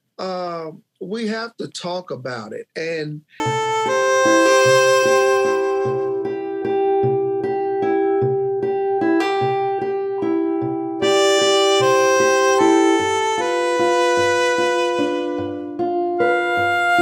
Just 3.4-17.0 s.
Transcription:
Already playing: harmonica A4, steel-string acoustic guitar C5
3.45 steel-string acoustic guitar C3
3.86 steel-string acoustic guitar G4, harmonica C5
4.25 steel-string acoustic guitar E4
4.45 steel-string acoustic guitar G4
4.65 steel-string acoustic guitar C3
5.05 steel-string acoustic guitar G4
5.45 steel-string acoustic guitar E4
5.85 steel-string acoustic guitar C3
6.25 steel-string acoustic guitar G4
6.65 steel-string acoustic guitar G4
7.03 steel-string acoustic guitar C3
7.44 steel-string acoustic guitar G4
7.82 steel-string acoustic guitar E4
8.21 steel-string acoustic guitar C3
8.62 steel-string acoustic guitar G4
9.01 steel-string acoustic guitar E4
9.20 steel-string acoustic guitar G4
9.41 steel-string acoustic guitar C3
9.81 steel-string acoustic guitar G4
10.22 steel-string acoustic guitar E4
10.61 steel-string acoustic guitar C3
11.02 steel-string acoustic guitar G4, harmonica D5
11.41 steel-string acoustic guitar G4
11.80 steel-string acoustic guitar C3, harmonica C5
12.20 steel-string acoustic guitar G4
12.60 steel-string acoustic guitar E4, harmonica A4
12.99 steel-string acoustic guitar G2
13.38 steel-string acoustic guitar F4
13.42 harmonica B4
13.79 steel-string acoustic guitar F4
14.17 steel-string acoustic guitar G2
14.58 steel-string acoustic guitar F4
14.98 steel-string acoustic guitar D4
15.38 steel-string acoustic guitar G2
15.79 steel-string acoustic guitar F4
16.20 steel-string acoustic guitar B4, harmonica F5
16.57 steel-string acoustic guitar G2
16.98 steel-string acoustic guitar F4

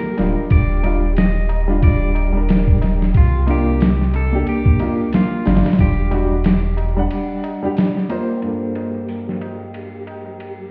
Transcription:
Already playing: upright piano A#3 F4 A4, synth texture G4, clean electric guitar A#4
0.17 sub bass D1, upright piano G3 D4 F4, snare, ride, tabla na
0.37 tabla na
0.50 sub bass D#1, clean electric guitar D5, kick, ride, tabla na
0.83 upright piano G3 D4 F4, ride, tabla na
1.03 tabla na
1.17 clean electric guitar D#5, snare, ride, tabla na
1.49 ride, tabla na
1.68 upright piano G3 D4 F4, tabla na
1.82 sub bass D#1, clean electric guitar D5, kick, ride, tabla na
2.15 ride, tabla na
2.33 upright piano G3 D4, tabla na
2.37 upright piano A#4
2.48 snare, ride, tabla na
2.67 kick
2.82 snare, ride, tabla na
3.01 snare, tabla na
3.14 sub bass C2, clean electric guitar F4, kick, ride, tabla na
3.47 upright piano A#3 D4 F4, clean electric guitar G4, ride, tabla na
3.66 tabla na
3.80 snare, open hi-hat, tabla na
4.01 snare
4.13 clean electric guitar A4, ride, tabla na
4.32 upright piano A#3 D4 G4, tabla na
4.46 clean electric guitar G4, ride, tabla na
4.66 kick
4.79 upright piano A#3 D4 F4, ride, tabla na
4.98 tabla na
5.13 clean electric guitar F4, snare, ride, tabla na
5.45 sub bass G1, upright piano G3 D4 F4, snare, open hi-hat, tabla na
5.55 snare, open hi-hat
5.64 snare, open hi-hat, tabla na
5.71 snare, open hi-hat
5.78 sub bass E1, clean electric guitar G4, kick, ride, tabla na
6.11 upright piano G3 D4 F#4, ride, tabla na
6.30 tabla na
6.44 snare, ride, tabla na
6.77 ride, tabla na
6.97 upright piano G3 D4 F#5, tabla na
7.11 ride, tabla na
7.44 ride, tabla na
7.63 upright piano G3 D4 G4, tabla na
7.76 snare, open hi-hat, tabla na
7.97 snare
8.09 upright piano A#3 F4 C5, ride, tabla na
8.28 tabla na
8.41 upright piano G2 A#3 F4, synth texture G4, ride, tabla na
8.46 upright piano A4
8.75 ride, tabla na
8.95 tabla na
9.08 open hi-hat, tabla na
9.29 snare
9.41 ride, tabla na
9.60 tabla na
9.74 ride, tabla na
10.07 ride, tabla na
10.26 tabla na
10.40 ride, tabla na

